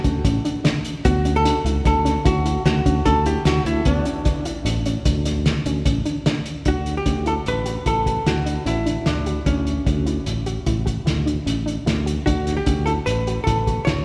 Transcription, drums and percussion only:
0.04 kick, closed hi-hat
0.25 kick, closed hi-hat
0.45 closed hi-hat
0.65 snare, closed hi-hat
0.85 closed hi-hat
1.05 kick, closed hi-hat
1.25 closed hi-hat
1.45 closed hi-hat
1.66 closed hi-hat
1.85 kick, snare, closed hi-hat
2.06 snare, closed hi-hat
2.26 kick, closed hi-hat
2.46 closed hi-hat
2.66 snare, closed hi-hat
2.86 kick, closed hi-hat
3.06 kick, closed hi-hat
3.26 closed hi-hat
3.45 snare, closed hi-hat
3.66 closed hi-hat
3.85 kick, closed hi-hat
4.05 closed hi-hat
4.25 kick, snare, closed hi-hat
4.45 closed hi-hat
4.66 closed hi-hat
4.86 closed hi-hat
5.05 kick, closed hi-hat
5.25 snare, closed hi-hat
5.46 snare, closed hi-hat
5.66 closed hi-hat
5.86 kick, closed hi-hat
6.06 closed hi-hat
6.26 snare, closed hi-hat
6.46 closed hi-hat
6.65 kick, closed hi-hat
6.86 closed hi-hat
7.06 kick, snare, closed hi-hat
7.26 closed hi-hat
7.46 closed hi-hat
7.66 closed hi-hat
7.86 kick, closed hi-hat
8.06 kick, closed hi-hat
8.26 snare, closed hi-hat
8.46 closed hi-hat
8.66 closed hi-hat
8.86 closed hi-hat
9.06 snare, closed hi-hat
9.26 closed hi-hat
9.46 kick, closed hi-hat
9.67 closed hi-hat
9.87 kick, closed hi-hat
10.07 closed hi-hat
10.26 closed hi-hat
10.46 closed hi-hat
10.66 kick, closed hi-hat
10.87 kick, closed hi-hat
11.07 snare, closed hi-hat
11.27 closed hi-hat
11.47 closed hi-hat
11.68 closed hi-hat
11.87 snare, closed hi-hat
12.07 closed hi-hat
12.27 kick, closed hi-hat
12.47 snare, closed hi-hat
12.66 kick, closed hi-hat
12.87 closed hi-hat
13.07 closed hi-hat
13.27 closed hi-hat
13.47 kick, closed hi-hat
13.67 kick, closed hi-hat
13.87 snare, closed hi-hat

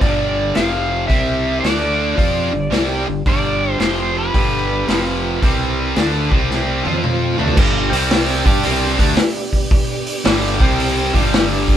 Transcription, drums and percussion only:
0.01 kick, open hi-hat
0.55 snare, open hi-hat
1.10 kick, open hi-hat
1.64 snare, open hi-hat
2.18 kick, open hi-hat
2.72 snare, open hi-hat
3.26 kick, open hi-hat
3.80 snare, open hi-hat
4.34 kick, open hi-hat
4.88 snare, open hi-hat
5.42 kick, open hi-hat
5.96 snare, open hi-hat
6.32 kick
6.51 snare
6.85 high tom
6.94 high tom
7.04 mid tom
7.39 floor tom
7.48 floor tom
7.57 kick, crash
7.93 open hi-hat
8.11 snare, open hi-hat
8.46 kick, open hi-hat
8.63 open hi-hat
8.99 kick, open hi-hat
9.17 snare, open hi-hat
9.53 kick, open hi-hat
9.71 kick, open hi-hat
10.06 open hi-hat
10.25 snare, open hi-hat
10.60 kick, open hi-hat
10.80 open hi-hat
11.14 kick, open hi-hat
11.34 snare, open hi-hat
11.68 kick, open hi-hat

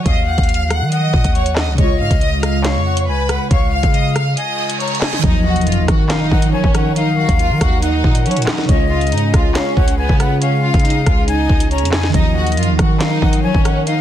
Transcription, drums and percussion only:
0.06 kick, closed hi-hat
0.38 kick, closed hi-hat
0.43 closed hi-hat
0.49 closed hi-hat
0.54 closed hi-hat
0.70 cross-stick, closed hi-hat
0.92 closed hi-hat
1.13 kick
1.24 kick, closed hi-hat
1.35 closed hi-hat
1.46 closed hi-hat
1.56 cross-stick, snare, clap
1.78 kick, closed hi-hat
2.11 kick, closed hi-hat
2.21 closed hi-hat
2.43 cross-stick, closed hi-hat
2.64 snare, clap, closed hi-hat
2.97 closed hi-hat
3.29 cross-stick, closed hi-hat
3.51 kick, closed hi-hat
3.83 kick, closed hi-hat
3.94 closed hi-hat
4.16 cross-stick, closed hi-hat
4.37 closed hi-hat
4.70 closed hi-hat
4.80 closed hi-hat
4.88 closed hi-hat
4.95 closed hi-hat
5.02 cross-stick, snare, clap
5.13 snare
5.24 kick, closed hi-hat
5.56 closed hi-hat
5.61 closed hi-hat
5.67 closed hi-hat
5.72 closed hi-hat
5.88 kick, cross-stick, closed hi-hat
6.10 snare, clap, closed hi-hat
6.31 kick
6.42 closed hi-hat
6.64 kick
6.75 cross-stick, closed hi-hat
6.96 closed hi-hat
7.29 kick, closed hi-hat
7.39 closed hi-hat
7.61 kick, cross-stick, closed hi-hat
7.82 closed hi-hat
8.04 kick
8.15 closed hi-hat
8.26 closed hi-hat
8.31 closed hi-hat
8.37 closed hi-hat
8.42 closed hi-hat
8.47 cross-stick, snare, clap
8.58 snare
8.69 kick, closed hi-hat
9.01 closed hi-hat
9.07 closed hi-hat
9.12 closed hi-hat
9.18 closed hi-hat
9.34 kick, cross-stick, closed hi-hat
9.55 snare, clap, closed hi-hat
9.77 kick
9.88 closed hi-hat
10.09 kick
10.20 cross-stick, closed hi-hat
10.42 closed hi-hat
10.74 kick, closed hi-hat
10.79 closed hi-hat
10.85 closed hi-hat
10.90 closed hi-hat
11.06 kick, cross-stick, closed hi-hat
11.28 closed hi-hat
11.49 kick
11.60 closed hi-hat
11.71 closed hi-hat
11.78 closed hi-hat
11.85 closed hi-hat
11.92 cross-stick, snare, clap
12.03 snare
12.14 kick, closed hi-hat
12.47 closed hi-hat
12.52 closed hi-hat
12.57 closed hi-hat
12.63 closed hi-hat
12.79 kick, cross-stick, closed hi-hat
13.00 snare, clap, closed hi-hat
13.22 kick
13.33 closed hi-hat
13.54 kick
13.65 cross-stick, closed hi-hat
13.87 closed hi-hat

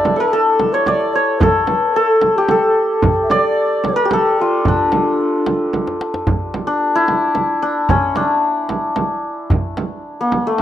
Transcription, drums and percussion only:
0.05 tombak tek, frame drum
0.59 tombak tek, frame drum
0.86 tombak tek, frame drum
1.41 tombak dum, frame drum
1.67 tombak tek, frame drum
2.21 tombak tek, frame drum
2.48 tombak tek, frame drum
3.02 frame drum, tombak dum
3.30 tombak tek, frame drum
3.84 tombak tek, frame drum
4.11 tombak tek, frame drum
4.65 frame drum, tombak dum
4.92 tombak tek, frame drum
5.46 tombak tek, frame drum
5.73 tombak tek, frame drum
5.87 tombak ka
6.01 tombak tek
6.14 tombak ka
6.27 frame drum, tombak dum
6.54 tombak tek, frame drum
7.08 tombak tek, frame drum
7.35 tombak tek, frame drum
7.89 frame drum, tombak dum
8.16 tombak tek, frame drum
8.69 tombak tek, frame drum
8.96 tombak tek, frame drum
9.50 tombak dum, frame drum
9.77 tombak tek, frame drum
10.32 tombak tek, frame drum
10.58 tombak tek

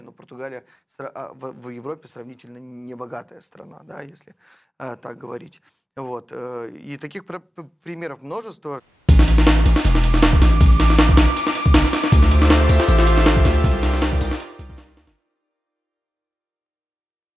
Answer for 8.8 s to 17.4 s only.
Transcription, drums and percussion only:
9.09 kick, ride
9.19 snare
9.28 ride
9.38 snare
9.47 snare, ride
9.66 ride
9.76 snare
9.85 ride
9.95 snare
10.04 ride
10.14 snare
10.23 snare, ride
10.33 kick
10.42 snare, ride
10.61 kick, ride
10.80 snare, ride
10.90 snare
10.99 snare, ride
11.09 kick
11.17 snare, ride
11.36 ride
11.47 snare
11.55 ride
11.66 kick
11.74 snare, ride
11.85 snare
11.93 snare, ride
12.04 snare
12.12 kick, ride
12.23 snare
12.31 ride
12.42 snare
12.50 snare, ride
12.69 ride
12.80 snare
12.88 ride
12.99 snare
13.07 ride
13.18 snare
13.26 snare, ride
13.37 kick
13.45 snare, ride
13.64 kick, ride
13.83 snare, ride
13.94 snare
14.02 snare, ride
14.12 kick
14.21 open hi-hat
14.31 snare
14.40 ride
14.59 ride
14.69 kick
14.78 snare, ride
14.88 snare
14.97 snare, ride
15.07 snare, ride

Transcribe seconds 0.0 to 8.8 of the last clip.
но Португалия а, в, в Европе сравнительно небогатая страна, да, если э, так говорить. Вот. Э, и таких примеров множество.